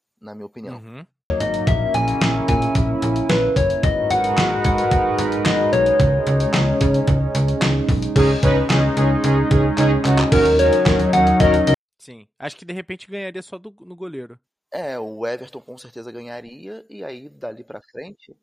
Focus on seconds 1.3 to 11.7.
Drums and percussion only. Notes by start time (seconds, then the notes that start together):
1.40 closed hi-hat
1.54 closed hi-hat
1.67 kick, closed hi-hat
1.94 closed hi-hat
2.08 closed hi-hat
2.21 snare, closed hi-hat
2.48 kick, closed hi-hat
2.62 closed hi-hat
2.75 kick, closed hi-hat
3.02 closed hi-hat
3.16 closed hi-hat
3.29 snare, closed hi-hat
3.56 kick, closed hi-hat
3.70 closed hi-hat
3.83 kick, closed hi-hat
4.10 closed hi-hat
4.24 closed hi-hat
4.38 snare, clap, closed hi-hat
4.64 kick, closed hi-hat
4.78 closed hi-hat
4.91 kick, closed hi-hat
5.18 closed hi-hat
5.32 closed hi-hat
5.46 snare, clap, closed hi-hat
5.73 closed hi-hat
5.86 closed hi-hat
6.00 kick, closed hi-hat
6.27 closed hi-hat
6.40 closed hi-hat
6.54 snare, clap, closed hi-hat
6.81 kick, closed hi-hat
6.94 closed hi-hat
7.07 kick, closed hi-hat
7.35 closed hi-hat
7.48 closed hi-hat
7.62 snare, clap, closed hi-hat
7.89 kick, open hi-hat
8.02 closed hi-hat
8.16 kick, closed hi-hat, crash
8.43 kick, closed hi-hat
8.70 snare, clap, closed hi-hat
8.97 closed hi-hat
9.24 closed hi-hat
9.51 kick, closed hi-hat
9.78 clap, closed hi-hat
10.05 clap, closed hi-hat
10.19 clap
10.32 kick, closed hi-hat, crash
10.45 closed hi-hat
10.59 closed hi-hat
10.73 closed hi-hat
10.86 kick, snare, clap, closed hi-hat
11.00 closed hi-hat
11.13 closed hi-hat
11.27 closed hi-hat
11.40 kick, closed hi-hat
11.54 closed hi-hat
11.67 closed hi-hat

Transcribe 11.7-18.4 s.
Sim. Acho que de repente ganharia só do, no goleiro. É, o Everton com certeza ganharia, e aí dali pra frente.